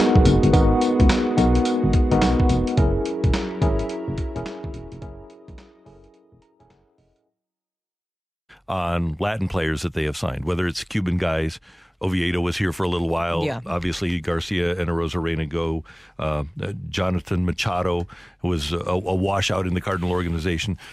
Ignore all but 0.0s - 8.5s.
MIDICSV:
0, 0, Header, 1, 5, 480
1, 0, Start_track
1, 0, Tempo, 560748
1, 457, Time_signature, 4, 2, 24, 8
1, 7265, End_track
2, 0, Start_track
2, 0, Title_t, "Tine electric piano"
2, 0, Program_c, 0, 4
2, 0, Control_c, 0, 64, 127
2, 0, Note_on_c, 0, 59, 89
2, 0, Note_on_c, 0, 63, 88
2, 0, Note_on_c, 0, 66, 87
2, 0, Note_on_c, 0, 68, 77
2, 0, Note_on_c, 0, 70, 95
2, 320, Note_off_c, 0, 59, 0
2, 322, Note_off_c, 0, 63, 0
2, 324, Note_off_c, 0, 66, 0
2, 353, Note_off_c, 0, 70, 0
2, 453, Note_on_c, 0, 59, 98
2, 457, Note_on_c, 0, 63, 81
2, 460, Note_on_c, 0, 66, 81
2, 463, Note_on_c, 0, 70, 101
2, 999, Note_off_c, 0, 59, 0
2, 1001, Note_off_c, 0, 63, 0
2, 1003, Note_off_c, 0, 66, 0
2, 1004, Note_off_c, 0, 70, 0
2, 1173, Note_on_c, 0, 59, 84
2, 1177, Note_on_c, 0, 63, 81
2, 1180, Note_on_c, 0, 66, 78
2, 1184, Note_on_c, 0, 70, 90
2, 1628, Note_off_c, 0, 59, 0
2, 1630, Note_off_c, 0, 63, 0
2, 1631, Note_off_c, 0, 66, 0
2, 1633, Note_off_c, 0, 70, 0
2, 1809, Note_on_c, 0, 59, 95
2, 1812, Note_on_c, 0, 63, 82
2, 1815, Note_on_c, 0, 66, 83
2, 1818, Note_on_c, 0, 70, 98
2, 2241, Note_off_c, 0, 59, 0
2, 2242, Note_off_c, 0, 63, 0
2, 2244, Note_off_c, 0, 66, 0
2, 2246, Note_off_c, 0, 70, 0
2, 2375, Note_on_c, 0, 61, 91
2, 2378, Note_on_c, 0, 64, 85
2, 2382, Note_off_c, 0, 68, 0
2, 2382, Note_on_c, 0, 68, 82
2, 2385, Note_on_c, 0, 70, 103
2, 2386, Control_c, 0, 64, 0
2, 2557, Control_c, 0, 64, 127
2, 2920, Note_off_c, 0, 61, 0
2, 2922, Note_off_c, 0, 64, 0
2, 2924, Note_off_c, 0, 68, 0
2, 2925, Note_off_c, 0, 70, 0
2, 3094, Note_on_c, 0, 61, 91
2, 3098, Note_on_c, 0, 64, 80
2, 3100, Note_on_c, 0, 68, 78
2, 3105, Note_on_c, 0, 70, 90
2, 3548, Note_off_c, 0, 61, 0
2, 3550, Note_off_c, 0, 64, 0
2, 3551, Note_off_c, 0, 68, 0
2, 3554, Note_off_c, 0, 70, 0
2, 3727, Note_on_c, 0, 61, 89
2, 3731, Note_on_c, 0, 64, 82
2, 3735, Note_on_c, 0, 68, 82
2, 3737, Note_on_c, 0, 70, 101
2, 4160, Note_off_c, 0, 61, 0
2, 4162, Note_off_c, 0, 64, 0
2, 4164, Note_off_c, 0, 68, 0
2, 4165, Note_off_c, 0, 70, 0
2, 4294, Note_on_c, 0, 61, 90
2, 4297, Note_on_c, 0, 64, 82
2, 4300, Note_on_c, 0, 68, 86
2, 4304, Note_on_c, 0, 70, 102
2, 4840, Note_off_c, 0, 61, 0
2, 4842, Note_off_c, 0, 64, 0
2, 4843, Note_off_c, 0, 68, 0
2, 4845, Note_off_c, 0, 70, 0
2, 5012, Note_on_c, 0, 61, 89
2, 5015, Note_on_c, 0, 64, 75
2, 5019, Note_on_c, 0, 68, 76
2, 5022, Note_on_c, 0, 69, 78
2, 5077, Note_on_c, 0, 70, 90
2, 5091, Note_off_c, 0, 69, 0
2, 5467, Note_off_c, 0, 61, 0
2, 5469, Note_off_c, 0, 64, 0
2, 5471, Note_off_c, 0, 68, 0
2, 5497, Note_on_c, 0, 82, 72
2, 5500, Note_off_c, 0, 70, 0
2, 5640, Note_off_c, 0, 82, 0
2, 5647, Note_on_c, 0, 61, 91
2, 5651, Note_on_c, 0, 64, 85
2, 5652, Note_on_c, 0, 80, 73
2, 5654, Note_on_c, 0, 68, 78
2, 5657, Note_on_c, 0, 69, 78
2, 5694, Note_off_c, 0, 69, 0
2, 5713, Note_on_c, 0, 70, 91
2, 5732, Note_off_c, 0, 80, 0
2, 5736, Note_on_c, 0, 78, 72
2, 5960, Note_off_c, 0, 78, 0
2, 5978, Note_on_c, 0, 75, 72
2, 6080, Note_off_c, 0, 61, 0
2, 6082, Note_off_c, 0, 64, 0
2, 6083, Note_off_c, 0, 68, 0
2, 6113, Note_off_c, 0, 70, 0
2, 6201, Note_off_c, 0, 75, 0
2, 6229, Control_c, 0, 64, 0
2, 7265, End_track
3, 0, Start_track
3, 0, Title_t, "Analog synth pad"
3, 0, Program_c, 1, 89
3, 0, Note_on_c, 1, 56, 84
3, 0, Note_on_c, 1, 59, 92
3, 0, Note_on_c, 1, 66, 70
3, 2344, Note_off_c, 1, 56, 0
3, 2344, Note_off_c, 1, 59, 0
3, 2344, Note_off_c, 1, 66, 0
3, 2379, Note_on_c, 1, 54, 84
3, 2379, Note_on_c, 1, 64, 69
3, 2380, Note_on_c, 1, 70, 84
3, 4279, Note_off_c, 1, 64, 0
3, 4300, Note_on_c, 1, 75, 74
3, 6184, Note_off_c, 1, 54, 0
3, 6184, Note_off_c, 1, 70, 0
3, 6199, Note_off_c, 1, 75, 0
3, 7265, End_track
4, 0, Start_track
4, 0, Title_t, "FM bass"
4, 0, Program_c, 2, 39
4, 133, Note_on_c, 2, 35, 83
4, 196, Note_off_c, 2, 35, 0
4, 217, Note_on_c, 2, 30, 108
4, 331, Note_off_c, 2, 30, 0
4, 371, Note_on_c, 2, 31, 99
4, 435, Note_off_c, 2, 31, 0
4, 458, Note_on_c, 2, 32, 108
4, 635, Note_off_c, 2, 32, 0
4, 853, Note_on_c, 2, 37, 96
4, 916, Note_off_c, 2, 37, 0
4, 1178, Note_on_c, 2, 35, 103
4, 1356, Note_off_c, 2, 35, 0
4, 1572, Note_on_c, 2, 32, 90
4, 1635, Note_off_c, 2, 32, 0
4, 1811, Note_on_c, 2, 32, 94
4, 1875, Note_off_c, 2, 32, 0
4, 1898, Note_on_c, 2, 35, 97
4, 2011, Note_off_c, 2, 35, 0
4, 2137, Note_on_c, 2, 29, 100
4, 2251, Note_off_c, 2, 29, 0
4, 2377, Note_on_c, 2, 30, 117
4, 2554, Note_off_c, 2, 30, 0
4, 2772, Note_on_c, 2, 28, 96
4, 2835, Note_off_c, 2, 28, 0
4, 3096, Note_on_c, 2, 32, 93
4, 3274, Note_off_c, 2, 32, 0
4, 3492, Note_on_c, 2, 30, 100
4, 3555, Note_off_c, 2, 30, 0
4, 3732, Note_on_c, 2, 28, 97
4, 3796, Note_off_c, 2, 28, 0
4, 3972, Note_on_c, 2, 32, 79
4, 4036, Note_off_c, 2, 32, 0
4, 4059, Note_on_c, 2, 28, 88
4, 4172, Note_off_c, 2, 28, 0
4, 4214, Note_on_c, 2, 29, 95
4, 4276, Note_off_c, 2, 29, 0
4, 4298, Note_on_c, 2, 30, 119
4, 4475, Note_off_c, 2, 30, 0
4, 4694, Note_on_c, 2, 34, 87
4, 4757, Note_off_c, 2, 34, 0
4, 5018, Note_on_c, 2, 30, 85
4, 5196, Note_off_c, 2, 30, 0
4, 5412, Note_on_c, 2, 28, 100
4, 5476, Note_off_c, 2, 28, 0
4, 5653, Note_on_c, 2, 28, 94
4, 5716, Note_off_c, 2, 28, 0
4, 5740, Note_on_c, 2, 30, 93
4, 5853, Note_off_c, 2, 30, 0
4, 5979, Note_on_c, 2, 29, 89
4, 6092, Note_off_c, 2, 29, 0
4, 7265, End_track
5, 0, Start_track
5, 0, Title_t, "Drums"
5, 132, Note_on_c, 9, 36, 85
5, 217, Note_on_c, 9, 42, 78
5, 218, Note_off_c, 9, 36, 0
5, 218, Note_on_c, 9, 54, 66
5, 303, Note_off_c, 9, 42, 0
5, 303, Note_off_c, 9, 54, 0
5, 370, Note_on_c, 9, 42, 59
5, 456, Note_off_c, 9, 42, 0
5, 458, Note_on_c, 9, 36, 107
5, 458, Note_on_c, 9, 42, 84
5, 458, Note_on_c, 9, 54, 70
5, 543, Note_off_c, 9, 36, 0
5, 544, Note_off_c, 9, 42, 0
5, 544, Note_off_c, 9, 54, 0
5, 695, Note_on_c, 9, 54, 65
5, 696, Note_on_c, 9, 42, 73
5, 781, Note_off_c, 9, 54, 0
5, 782, Note_off_c, 9, 42, 0
5, 853, Note_on_c, 9, 36, 91
5, 853, Note_on_c, 9, 42, 53
5, 936, Note_off_c, 9, 42, 0
5, 936, Note_on_c, 9, 38, 109
5, 936, Note_on_c, 9, 42, 73
5, 937, Note_on_c, 9, 54, 97
5, 938, Note_off_c, 9, 36, 0
5, 943, Note_on_c, 9, 39, 87
5, 1021, Note_off_c, 9, 42, 0
5, 1022, Note_off_c, 9, 38, 0
5, 1023, Note_off_c, 9, 54, 0
5, 1029, Note_off_c, 9, 39, 0
5, 1178, Note_on_c, 9, 54, 66
5, 1180, Note_on_c, 9, 42, 68
5, 1264, Note_off_c, 9, 54, 0
5, 1266, Note_off_c, 9, 42, 0
5, 1329, Note_on_c, 9, 42, 57
5, 1415, Note_off_c, 9, 42, 0
5, 1415, Note_on_c, 9, 42, 84
5, 1417, Note_on_c, 9, 54, 62
5, 1500, Note_off_c, 9, 42, 0
5, 1503, Note_off_c, 9, 54, 0
5, 1655, Note_on_c, 9, 42, 82
5, 1658, Note_on_c, 9, 36, 97
5, 1741, Note_off_c, 9, 42, 0
5, 1743, Note_off_c, 9, 36, 0
5, 1810, Note_on_c, 9, 42, 53
5, 1896, Note_off_c, 9, 42, 0
5, 1896, Note_on_c, 9, 38, 107
5, 1897, Note_on_c, 9, 54, 95
5, 1898, Note_on_c, 9, 42, 74
5, 1903, Note_on_c, 9, 39, 80
5, 1982, Note_off_c, 9, 38, 0
5, 1983, Note_off_c, 9, 42, 0
5, 1983, Note_off_c, 9, 54, 0
5, 1989, Note_off_c, 9, 39, 0
5, 2052, Note_on_c, 9, 36, 91
5, 2135, Note_on_c, 9, 42, 83
5, 2136, Note_on_c, 9, 54, 63
5, 2137, Note_off_c, 9, 36, 0
5, 2221, Note_off_c, 9, 42, 0
5, 2221, Note_off_c, 9, 54, 0
5, 2289, Note_on_c, 9, 42, 63
5, 2374, Note_off_c, 9, 42, 0
5, 2375, Note_on_c, 9, 42, 76
5, 2376, Note_on_c, 9, 36, 103
5, 2460, Note_off_c, 9, 42, 0
5, 2462, Note_off_c, 9, 36, 0
5, 2615, Note_on_c, 9, 42, 72
5, 2700, Note_off_c, 9, 42, 0
5, 2771, Note_on_c, 9, 42, 50
5, 2772, Note_on_c, 9, 36, 99
5, 2854, Note_off_c, 9, 42, 0
5, 2854, Note_on_c, 9, 42, 79
5, 2855, Note_on_c, 9, 38, 116
5, 2857, Note_off_c, 9, 36, 0
5, 2862, Note_on_c, 9, 39, 84
5, 2940, Note_off_c, 9, 38, 0
5, 2940, Note_off_c, 9, 42, 0
5, 2948, Note_off_c, 9, 39, 0
5, 3096, Note_on_c, 9, 36, 93
5, 3097, Note_on_c, 9, 42, 64
5, 3181, Note_off_c, 9, 36, 0
5, 3183, Note_off_c, 9, 42, 0
5, 3246, Note_on_c, 9, 42, 57
5, 3332, Note_off_c, 9, 42, 0
5, 3333, Note_on_c, 9, 42, 78
5, 3419, Note_off_c, 9, 42, 0
5, 3574, Note_on_c, 9, 42, 80
5, 3577, Note_on_c, 9, 36, 91
5, 3660, Note_off_c, 9, 42, 0
5, 3663, Note_off_c, 9, 36, 0
5, 3730, Note_on_c, 9, 42, 54
5, 3815, Note_on_c, 9, 38, 109
5, 3816, Note_off_c, 9, 42, 0
5, 3816, Note_on_c, 9, 42, 76
5, 3822, Note_on_c, 9, 39, 86
5, 3901, Note_off_c, 9, 38, 0
5, 3902, Note_off_c, 9, 42, 0
5, 3908, Note_off_c, 9, 39, 0
5, 3971, Note_on_c, 9, 36, 96
5, 4056, Note_on_c, 9, 42, 84
5, 4057, Note_off_c, 9, 36, 0
5, 4142, Note_off_c, 9, 42, 0
5, 4209, Note_on_c, 9, 42, 59
5, 4294, Note_off_c, 9, 42, 0
5, 4296, Note_on_c, 9, 42, 80
5, 4297, Note_on_c, 9, 36, 116
5, 4382, Note_off_c, 9, 42, 0
5, 4383, Note_off_c, 9, 36, 0
5, 4535, Note_on_c, 9, 42, 75
5, 4621, Note_off_c, 9, 42, 0
5, 4692, Note_on_c, 9, 42, 54
5, 4693, Note_on_c, 9, 36, 98
5, 4776, Note_off_c, 9, 42, 0
5, 4776, Note_on_c, 9, 38, 106
5, 4776, Note_on_c, 9, 42, 77
5, 4778, Note_off_c, 9, 36, 0
5, 4783, Note_on_c, 9, 39, 86
5, 4861, Note_off_c, 9, 42, 0
5, 4862, Note_off_c, 9, 38, 0
5, 4869, Note_off_c, 9, 39, 0
5, 5019, Note_on_c, 9, 46, 64
5, 5104, Note_off_c, 9, 46, 0
5, 5169, Note_on_c, 9, 42, 53
5, 5254, Note_off_c, 9, 42, 0
5, 5254, Note_on_c, 9, 42, 76
5, 5340, Note_off_c, 9, 42, 0
5, 5495, Note_on_c, 9, 42, 85
5, 5581, Note_off_c, 9, 42, 0
5, 5651, Note_on_c, 9, 42, 51
5, 5736, Note_off_c, 9, 42, 0
5, 5737, Note_on_c, 9, 38, 108
5, 5738, Note_on_c, 9, 42, 72
5, 5744, Note_on_c, 9, 39, 88
5, 5822, Note_off_c, 9, 38, 0
5, 5824, Note_off_c, 9, 42, 0
5, 5830, Note_off_c, 9, 39, 0
5, 5977, Note_on_c, 9, 46, 83
5, 6062, Note_off_c, 9, 46, 0
5, 6129, Note_on_c, 9, 42, 53
5, 6215, Note_off_c, 9, 42, 0
5, 7265, End_track
0, 0, End_of_file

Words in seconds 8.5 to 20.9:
on Latin players that they have signed, whether it's Cuban guys. Oviedo was here for a little while. Yeah. Obviously, Garcia and Arozarena go. Uh, uh, Jonathan Machado was a, a washout in the Cardinal organization.